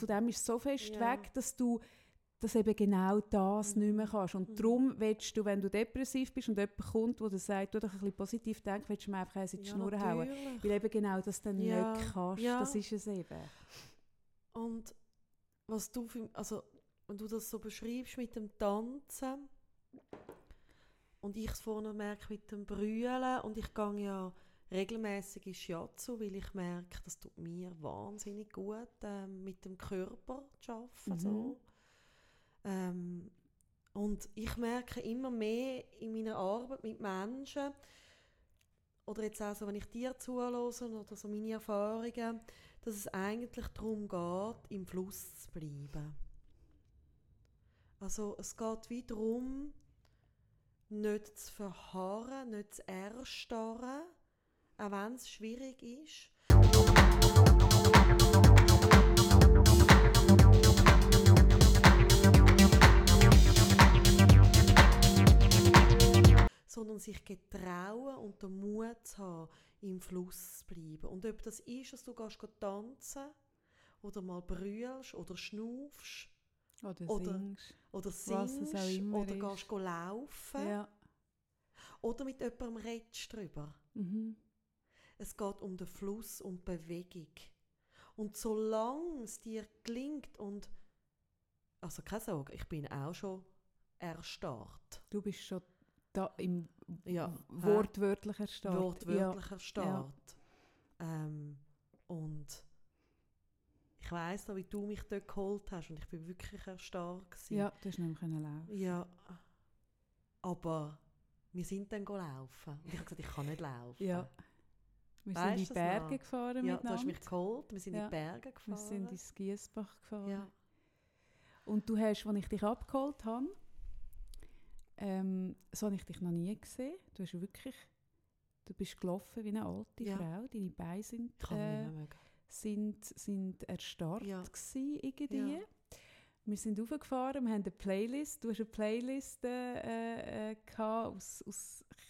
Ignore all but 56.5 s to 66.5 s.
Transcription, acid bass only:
56.50 56.64 G2 loud
56.63 56.66 F2 medium
56.73 56.81 A2 medium
56.87 56.91 G2 medium
56.98 57.05 G3 loud
57.22 57.27 A#2 medium
57.36 57.45 G2 medium
57.60 57.66 G2 medium
57.71 57.78 A2 medium
57.85 57.88 G2 medium
57.95 58.03 G3 loud
58.09 58.13 A#2 loud
58.20 58.24 A#2 medium
58.33 58.39 G3 medium
58.44 58.59 G2 loud
58.58 58.61 F2 medium
58.68 58.76 A2 medium
58.82 58.86 G2 medium
58.93 59.00 G3 loud
59.17 59.22 A#2 medium
59.31 59.40 G2 medium
59.42 59.46 G2 loud
59.55 59.61 G2 medium
59.66 59.73 A2 medium
59.80 59.83 G2 medium
59.90 59.98 G3 loud
60.04 60.08 A#2 loud
60.15 60.19 A#2 medium
60.28 60.34 G3 medium
60.39 60.54 G2 loud
60.53 60.56 F2 medium
60.63 60.71 A2 medium
60.77 60.81 G2 medium
60.88 60.95 G3 loud
61.12 61.17 A#2 medium
61.26 61.35 G2 medium
61.37 61.41 G2 loud
61.50 61.56 G2 medium
61.61 61.69 A2 medium
61.75 61.78 G2 medium
61.85 61.93 G3 loud
61.99 62.03 A#2 loud
62.10 62.14 A#2 medium
62.24 62.29 G3 medium
62.34 62.50 G2 loud
62.48 62.52 F2 medium
62.59 62.66 G3 loud
62.72 62.78 G3 medium
62.83 62.91 G2 medium
63.07 63.15 F2 medium
63.21 63.30 A#2 loud
63.32 63.36 G2 loud
63.46 63.51 G2 medium
63.56 63.64 A2 medium
63.70 63.73 G2 medium
63.80 63.88 G3 loud
63.94 63.98 A#2 loud
64.05 64.09 A#2 medium
64.19 64.25 G3 medium
64.29 64.45 G2 loud
64.43 64.47 F2 medium
64.54 64.61 A2 medium
64.68 64.71 G2 medium
64.78 64.86 G3 loud
65.03 65.07 A#2 medium
65.16 65.25 G2 medium
65.27 65.31 G2 loud
65.41 65.47 G2 medium
65.51 65.59 A2 medium
65.65 65.69 G2 medium
65.76 65.83 G3 loud
65.90 65.93 A#2 loud
66.00 66.05 A#2 medium
66.14 66.20 G3 medium
66.24 66.40 G2 loud
66.38 66.42 F2 medium

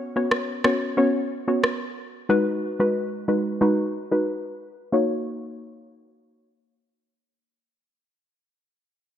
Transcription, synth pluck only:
0.00 0.12 B3 medium
0.00 0.12 C#4 medium
0.00 0.12 F#4 medium
0.00 0.12 C#5 loud
0.16 0.61 B3 medium
0.16 0.61 C#4 medium
0.16 0.61 F#4 medium
0.16 0.61 C#5 medium
0.64 0.95 B3 medium
0.64 0.95 C#4 medium
0.64 0.95 F#4 medium
0.64 0.95 C#5 medium
0.97 1.20 B3 medium
0.97 1.20 C#4 medium
0.97 1.20 F#4 medium
0.97 1.20 C#5 loud
1.48 1.69 B3 medium
1.48 1.69 C#4 medium
1.48 1.69 F#4 medium
1.48 1.69 C#5 medium
2.29 2.76 G#3 medium
2.29 2.76 D#4 medium
2.29 2.76 F#4 medium
2.29 2.76 B4 loud
2.79 3.24 G#3 medium
2.79 3.25 D#4 medium
2.79 3.25 F#4 medium
2.79 3.25 B4 medium
3.28 3.59 G#3 medium
3.28 3.59 D#4 medium
3.28 3.59 F#4 medium
3.28 3.59 B4 medium
3.61 3.83 G#3 medium
3.61 3.83 D#4 medium
3.61 3.84 F#4 medium
3.61 3.84 B4 medium
4.11 4.32 G#3 medium
4.11 4.32 D#4 medium
4.11 4.33 F#4 medium
4.11 4.33 B4 medium
4.92 8.55 A#3 medium
4.92 8.55 D#4 medium
4.92 8.55 F#4 medium
4.92 8.56 C#5 medium

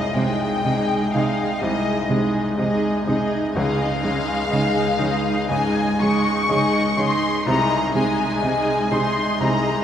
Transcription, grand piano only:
0.00 1.58 C2 soft
0.15 0.94 G#3 soft
0.65 1.43 D#5 soft
1.14 1.92 D#4 soft
1.62 3.51 C2 soft
2.11 2.88 G#3 soft
2.59 3.36 D#5 soft
3.07 3.56 D#4 soft
3.56 5.46 C#2 soft
4.04 4.80 G#3 soft
4.51 5.29 D#5 soft
4.99 5.80 D#4 soft
5.49 6.30 G#2 soft
6.00 6.78 G#3 soft
6.50 7.27 D#5 soft
6.97 7.46 D#4 soft
7.46 9.37 C2 medium
7.94 8.72 G#3 soft
8.42 9.21 D#5 soft
8.91 9.70 D#4 soft
9.40 9.84 C2 soft

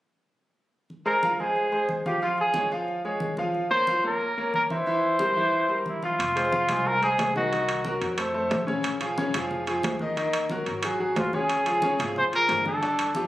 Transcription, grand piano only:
1.06 1.19 G#3 medium
1.06 1.19 G#4 medium
1.06 1.20 C5 medium
1.23 1.36 F3 medium
1.23 1.37 F4 medium
1.23 1.37 F5 medium
1.40 1.67 G#3 medium
1.40 1.67 G#4 medium
1.40 1.67 C5 medium
1.72 1.99 G#3 medium
1.72 1.99 G#4 medium
1.72 1.99 C5 medium
2.06 2.19 F3 medium
2.06 2.19 F4 medium
2.06 2.19 F5 medium
2.22 2.49 F3 medium
2.22 2.50 F4 medium
2.22 2.49 F5 medium
2.56 2.69 G#3 medium
2.56 2.69 G#4 medium
2.56 2.69 C#5 medium
2.71 2.99 F3 medium
2.71 2.99 F4 medium
2.71 2.99 F5 medium
3.05 3.32 G#3 medium
3.05 3.32 G#4 medium
3.05 3.32 C#5 medium
3.38 3.65 F3 medium
3.38 3.65 F4 medium
3.38 3.66 F5 medium
3.71 3.84 A#3 medium
3.71 3.85 A#4 medium
3.71 3.85 C#5 medium
3.87 4.01 F3 medium
3.87 4.01 F4 medium
3.87 4.02 F5 medium
4.04 4.31 A#3 medium
4.04 4.31 A#4 medium
4.04 4.31 C#5 medium
4.38 4.65 A#3 medium
4.38 4.65 A#4 medium
4.38 4.65 C#5 medium
4.70 4.84 E3 medium
4.70 4.84 E4 medium
4.70 4.84 E5 medium
4.87 5.14 E3 medium
4.87 5.14 E4 medium
4.87 5.14 E5 medium
5.20 5.33 G3 medium
5.20 5.34 G4 medium
5.20 5.34 A#4 medium
5.36 5.64 E3 medium
5.36 5.64 E4 medium
5.36 5.64 E5 medium
5.69 5.97 G3 medium
5.69 5.97 G4 medium
5.69 5.97 A#4 medium
6.02 6.16 F3 medium
6.02 6.17 F4 medium
6.02 6.17 F5 medium
6.36 6.49 G#3 medium
6.36 6.50 G#4 medium
6.36 6.50 C5 medium
6.52 6.66 F3 medium
6.52 6.66 F4 medium
6.52 6.66 F5 medium
6.69 6.97 G#3 medium
6.69 6.97 G#4 medium
6.69 6.97 C5 medium
7.01 7.29 G#3 medium
7.01 7.29 G#4 medium
7.01 7.29 C5 medium
7.35 7.49 D#3 medium
7.35 7.50 D#4 medium
7.35 7.50 D#5 medium
7.53 7.80 D#3 medium
7.53 7.80 D#4 medium
7.53 7.80 D#5 medium
7.85 8.13 F#3 medium
7.85 8.13 F#4 medium
7.85 8.13 A#4 medium
8.18 8.32 A3 medium
8.18 8.32 A4 medium
8.18 8.32 C5 medium
8.34 8.62 A3 medium
8.34 8.62 A4 medium
8.34 8.62 C5 medium
8.67 8.95 C#3 medium
8.67 8.95 C#4 medium
8.67 8.95 C#5 medium
9.00 9.14 F3 medium
9.00 9.15 F4 medium
9.00 9.15 G#4 medium
9.18 9.31 C#3 medium
9.18 9.32 C#4 medium
9.18 9.32 C#5 medium
9.35 9.62 F3 medium
9.35 9.62 F4 medium
9.35 9.62 G#4 medium
9.68 9.95 F3 medium
9.68 9.95 F4 medium
9.68 9.95 G#4 medium
10.01 10.14 D#3 medium
10.01 10.15 D#4 medium
10.01 10.15 D#5 medium
10.17 10.44 D#3 medium
10.17 10.44 D#4 medium
10.17 10.45 D#5 medium
10.51 10.78 F#3 medium
10.51 10.78 F#4 medium
10.51 10.78 A#4 medium
10.84 10.97 F#3 medium
10.84 10.97 F#4 medium
10.84 10.98 G#4 medium
11.00 11.27 F#3 medium
11.00 11.27 F#4 medium
11.00 11.27 G#4 medium
11.33 11.61 C#3 medium
11.33 11.61 C#4 medium
11.33 11.61 C#5 medium
11.66 11.80 F3 medium
11.66 11.80 F4 medium
11.66 11.80 G#4 medium
11.83 11.96 C#3 medium
11.83 11.97 C#4 medium
11.83 11.97 C#5 medium
12.00 12.27 F3 medium
12.00 12.27 F4 medium
12.00 12.27 G#4 medium
12.32 12.60 F3 medium
12.32 12.60 F4 medium
12.32 12.60 G#4 medium
12.65 12.79 D3 medium
12.65 12.79 D4 medium
12.65 12.79 D5 medium
12.82 13.09 D3 medium
12.82 13.10 D4 medium
12.82 13.10 D5 medium
13.15 13.27 F3 medium
13.15 13.27 F4 medium
13.15 13.27 G4 medium

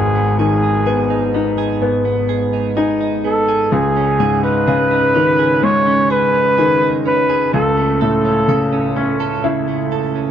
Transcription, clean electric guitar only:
0.00 1.80 G#2 medium
0.00 0.15 B3 medium
0.00 0.39 G#4 medium
0.15 1.33 B3 medium
0.39 0.86 G#4 medium
0.63 1.10 D#4 soft
0.87 1.58 G#4 medium
1.10 2.53 D#4 medium
1.34 2.04 B3 medium
1.58 2.29 G#4 medium
1.82 3.82 G#2 medium
2.05 3.23 B3 medium
2.29 2.76 G#4 medium
2.53 3.00 D#4 soft
2.77 3.48 G#4 medium
3.01 3.99 D#4 medium
3.24 3.82 B3 medium
3.48 4.20 G#4 medium
3.72 5.61 C#3 medium
3.96 5.15 C#4 medium
4.20 4.66 G#4 medium
4.44 4.90 D#4 soft
4.68 5.38 G#4 medium
4.91 6.33 D#4 medium
5.15 5.86 C#4 medium
5.39 6.09 G#4 medium
5.63 7.52 C#3 medium
5.87 7.05 C#4 medium
6.10 6.57 G#4 medium
6.34 6.81 D#4 soft
6.58 7.28 G#4 medium
6.82 7.63 D#4 soft
7.06 7.77 C#4 medium
7.30 7.63 G#4 medium
7.53 9.43 C#3 medium
7.77 8.95 A3 medium
8.01 8.48 A4 medium
8.25 8.71 C#4 soft
8.49 9.19 A4 medium
8.73 10.14 C#4 medium
8.96 9.67 A3 medium
9.20 9.91 A4 medium
9.44 10.31 C#3 medium
9.68 10.31 A3 medium
9.92 10.31 A4 medium
10.15 10.31 C#4 soft

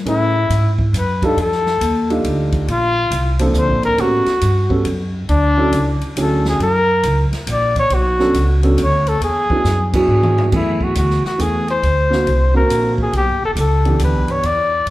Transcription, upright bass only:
0.05 0.48 A2 medium
0.50 0.92 G#2 medium
0.93 1.36 F#2 medium
1.36 1.79 F2 medium
1.81 2.23 D#2 medium
2.24 2.66 D2 medium
2.67 3.10 A#1 medium
3.10 3.53 C2 medium
3.54 3.68 D2 medium
3.68 3.82 A#1 medium
3.83 3.97 A1 medium
3.97 4.24 A2 medium
4.26 muted upright bass stroke soft
4.42 4.84 G2 medium
4.85 5.28 F#2 medium
5.29 5.71 D2 medium
5.72 5.99 C#2 medium
6.01 muted upright bass stroke soft
6.16 6.59 D2 medium
6.59 7.02 F#2 medium
7.03 7.30 C#2 medium
7.31 muted upright bass stroke soft
7.47 7.89 A#1 medium
7.90 8.33 B1 medium
8.33 8.76 C#2 medium
8.77 9.20 D2 medium
9.20 9.47 E2 medium
9.50 muted upright bass stroke soft
9.64 10.07 F#2 medium
10.08 10.50 G#2 medium
10.52 10.94 F#2 medium
10.95 11.22 D2 medium
11.24 muted upright bass stroke soft
11.39 11.81 E2 medium
11.83 12.25 D2 medium
12.26 12.68 C2 medium
12.69 13.11 A#1 medium
13.13 13.29 B1 medium
13.28 13.41 G1 medium
13.42 13.55 E1 medium
13.55 13.98 C#2 medium
13.99 14.14 D2 medium
14.14 14.28 B1 medium
14.28 14.42 G1 medium
14.43 14.85 E2 medium
14.86 14.90 F#2 medium

